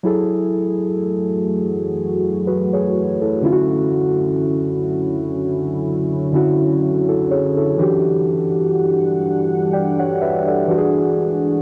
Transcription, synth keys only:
0.03 1.38 F#3 medium
0.03 1.39 E4 medium
0.03 1.39 G#4 medium
0.03 1.40 A4 medium
2.47 2.72 F#4 medium
2.47 2.72 B4 medium
2.73 3.19 G#4 medium
2.73 3.19 C#5 medium
3.22 3.43 E4 medium
3.22 3.67 A4 medium
3.42 4.98 D3 medium
3.42 4.99 C#4 medium
3.42 5.00 E4 medium
3.42 3.52 F4 medium
3.52 5.04 F#4 loud
6.32 7.33 D3 medium
6.32 7.34 C#4 medium
6.32 6.83 E4 medium
6.32 6.83 F#4 medium
7.09 7.30 E4 medium
7.09 7.30 A4 medium
7.31 7.56 G#4 medium
7.31 7.56 C#5 medium
7.57 8.03 E4 medium
7.57 8.03 A4 medium
7.78 9.12 E3 medium
7.78 9.13 D4 medium
7.78 9.14 F#4 medium
7.78 9.14 G4 medium
9.73 9.98 D5 medium
9.73 9.98 G5 medium
9.99 10.20 C#5 medium
9.99 10.20 F#5 medium
10.21 10.46 B4 medium
10.21 10.46 E5 medium
10.47 10.94 A4 soft
10.47 10.93 D5 medium
10.68 11.47 E3 medium
10.68 11.48 D4 medium
10.68 11.49 F#4 medium
10.68 10.77 G4 medium
10.78 11.53 G#4 medium

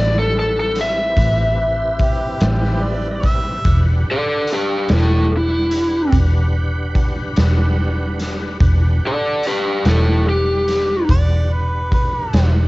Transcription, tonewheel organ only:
0.00 3.61 C4 medium
0.00 3.60 E4 medium
0.00 3.61 G4 medium
0.00 3.61 B4 medium
3.65 8.58 D4 medium
3.65 8.57 G4 medium
3.65 8.58 B4 medium
3.65 8.58 F#5 medium
8.61 12.68 D4 medium
8.61 12.68 G4 medium
8.61 12.68 B4 medium
8.61 12.68 F#5 medium

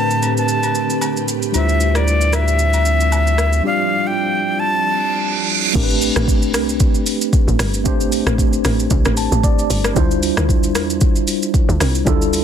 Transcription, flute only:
0.00 0.34 A5 loud
0.38 1.25 A5 loud
1.56 1.98 E5 medium
1.96 2.36 D5 medium
2.35 3.65 E5 loud
3.66 4.08 F5 loud
4.07 4.61 G5 loud
4.60 5.50 A5 loud

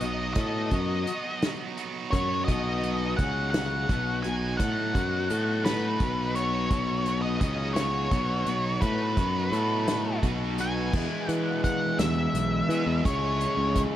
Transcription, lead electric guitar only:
0.00 0.32 D#5 medium
0.34 2.07 D#5 loud
2.11 2.44 C#5 medium
2.45 3.13 D#5 medium
3.17 3.49 F#5 medium
3.51 4.19 F#5 loud
4.23 4.57 G#5 loud
4.57 5.67 F#5 medium
5.65 6.38 B4 medium
6.35 7.20 C#5 medium
7.22 7.39 D#5 medium
7.40 7.74 D#5 medium
7.74 8.84 C#5 medium
8.81 10.19 B4 medium
10.61 11.31 G#5 loud
11.31 11.62 F#5 loud
11.64 11.97 F#5 medium
11.99 13.05 E5 medium
13.06 13.81 C#5 medium

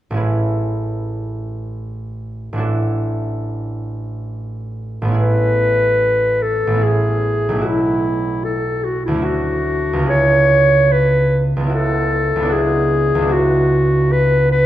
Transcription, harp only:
0.11 2.51 A1 soft
0.11 2.61 C#4 soft
0.11 2.56 E4 soft
0.16 2.63 G#4 soft
0.16 2.63 B4 soft
2.53 5.01 A1 soft
2.53 5.19 D4 soft
2.57 5.10 E4 soft
2.57 5.20 F#4 soft
2.57 6.49 A4 soft
5.02 6.66 A1 soft
5.02 6.70 B3 soft
5.08 6.73 C#4 soft
5.08 6.76 E4 soft
5.14 6.80 G#4 soft
6.67 7.60 A1 soft
6.71 9.22 B3 soft
6.71 7.54 C#4 soft
6.77 7.57 E4 soft
6.81 7.67 G#4 soft
7.49 9.20 B1 soft
7.49 9.10 A3 soft
7.55 9.13 C#4 soft
7.55 9.17 E4 soft
7.61 9.21 F#4 soft
9.08 10.05 D2 soft
9.08 10.07 A3 soft
9.14 9.98 C#4 soft
9.14 10.01 E4 soft
9.22 10.12 F#4 soft
9.93 11.55 C#2 soft
9.93 11.59 B3 soft
9.99 11.62 C#4 soft
9.99 11.65 E4 soft
10.06 11.74 G#4 soft
11.57 12.35 C#2 soft
11.57 12.39 B3 soft
11.63 12.51 C#4 soft
11.63 12.44 E4 soft
11.70 12.48 F#4 soft
12.36 13.14 C#2 soft
12.40 13.17 B3 soft
12.40 13.20 D4 soft
12.45 13.24 E4 soft
12.45 13.28 F#4 soft
13.15 14.66 C#2 soft
13.15 14.66 B3 soft
13.21 14.66 D4 soft
13.21 14.66 E4 soft
13.29 14.66 F#4 soft

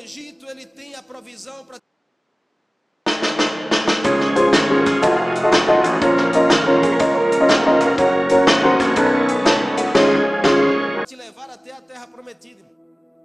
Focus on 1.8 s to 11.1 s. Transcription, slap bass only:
4.05 4.46 C#2 medium
4.52 4.95 G#1 medium
5.03 5.45 F1 medium
5.51 5.79 F#1 medium
5.83 5.98 A1 medium
6.01 6.43 A#1 loud
6.50 6.83 G#1 medium
6.83 6.97 A#1 medium
7.00 7.42 C#2 medium
7.49 7.76 F#1 medium
7.80 7.95 F1 medium
7.98 8.40 F#1 medium
8.46 8.74 G#1 medium
8.80 8.94 A#1 medium
8.96 9.38 B1 loud
9.45 9.87 C#2 medium
9.95 10.17 G#1 medium
10.44 10.66 G#1 medium

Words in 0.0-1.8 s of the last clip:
Egito, Ele tem a provisão para